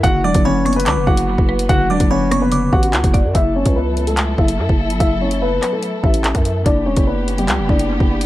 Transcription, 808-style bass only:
\new Staff \with { instrumentName = "808-style bass" } { \clef bass \time 4/4 \key fis \phrygian \tempo 4 = 145 fis,,8 e,,16 fis,,4~ fis,,16 cis,16 fis,,16 fis,,8. fis,,8. | fis,,8 e,,16 fis,,4.~ fis,,16 a,,8 cis,16 fis,,8 fis,16 | fis,,8. cis,4.~ cis,16 fis,,8 fis,16 fis,,8 g,,16 | fis,,4. r4 a,,8. fis,8. |
fis,,8 e,,16 fis,,4~ fis,,16 cis,16 fis,,16 fis,,8. fis,,8. | }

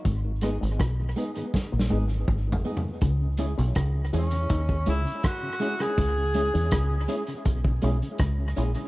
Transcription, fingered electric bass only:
\new Staff \with { instrumentName = "Fingered electric bass" } { \clef bass \time 4/4 \key cis \dorian \tempo 4 = 81 gis,,8. gis,,16 b,,8 r8. ais,,16 gis,,8 gis,,8 r8 | cis,8. b,,16 cis,8 e,8 dis,8 cis,16 r4 r16 | cis,8. e,16 cis,8 r8 b,,8 b,,16 r16 cis,8 ais,,16 r16 | }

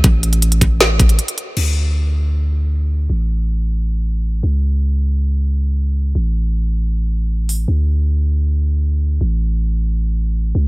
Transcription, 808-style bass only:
\new Staff \with { instrumentName = "808-style bass" } { \clef bass \time 4/4 \key a \major \tempo 4 = 157 a,,2. r4 | d,1 | a,,2.~ a,,8 cis,8~ | cis,1 |
a,,1 | d,1 | a,,2.~ a,,8 cis,8 | }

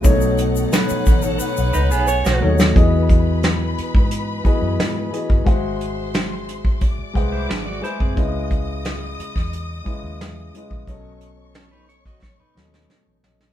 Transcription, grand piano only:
\new Staff \with { instrumentName = "Grand piano" } { \time 4/4 \key e \major \tempo 4 = 89 <b, fis a dis' cis''>4.~ <b, fis a dis' cis''>16 r4. r16 <b, fis a dis' cis''>8 | <e b fis' gis' dis''>4.~ <e b fis' gis' dis''>16 r8. <e b fis' gis' dis''>4 <e b fis' gis' dis''>8 | <gis fis' gis' bis' e'' fis''>4.~ <gis fis' gis' bis' e'' fis''>16 r8. <gis gis' b' bis' e'' fis''>4 <gis gis' b' bis' e'' gis''>8 | <cis gis e' b' dis''>4.~ <cis gis e' b' dis''>16 r8. <cis gis e' b' dis''>4 <cis gis e' b' dis''>8 |
<b, fis cis' a' dis''>4.~ <b, fis cis' a' dis''>16 r8. <b, fis cis' a' dis''>4 <b, fis cis' a' dis''>8 | }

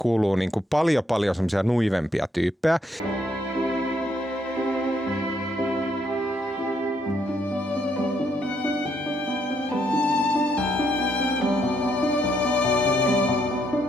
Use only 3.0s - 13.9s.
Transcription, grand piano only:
\new Staff \with { instrumentName = "Grand piano" } { \time 4/4 \key c \major \tempo 4 = 67 c,8 <c' e' g'>4 <c' e' g'>8 g,8 <c' e' g'>4 <c' e' g'>8 | \key g \major g,16 d'16 b16 c'16 b16 d16 b16 d'16 d16 d'16 b16 c'16 b16 d16 b16 d'16 | b,,16 d'16 b16 c'16 b16 b,16 b16 d'16 b,,16 b16 b,16 c16 b16 b,16 b16 d'16 | }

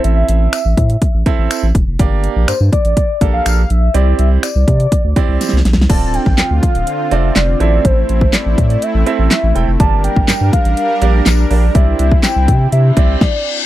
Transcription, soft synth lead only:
\new Staff \with { instrumentName = "Soft synth lead" } { \time 4/4 \key d \minor \tempo 4 = 123 e''8 e''2 r4. | r4 c''8 d''4~ d''16 f''8. e''8 | d''8 e''8 d''2~ d''8 r8 | a''8 g''4 f''4 e''8 d''8 d''8 |
c''4 d''4 e''4 e''8. r16 | a''8 g''4 f''4. d''4 | e''4 g''4 e''4 d''8. r16 | }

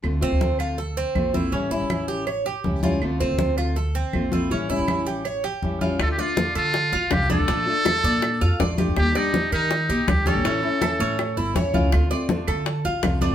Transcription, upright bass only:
\new Staff \with { instrumentName = "Upright bass" } { \clef bass \time 4/4 \key d \minor \tempo 4 = 162 d,8 d16 d,2 r16 bes,,4 | a,,8 a,16 a,,2 r16 cis,4 | d,8 d16 d,2 r16 bes,,4 | a,,8 a,16 a,,2 r16 a,,4 |
d,8 r4 d4 a,,16 r16 c,8. c,16 | bes,,8 r4 bes,4 f,16 r16 a,,8. f,16 | ees,8 r4 ees4 bes,,16 r16 d,8. bes,,16 | a,,8 r4 a,4 g,,8 a,,8 cis,8 |
d,8 r4 d4 a,,16 r16 c,8. a,,16 | }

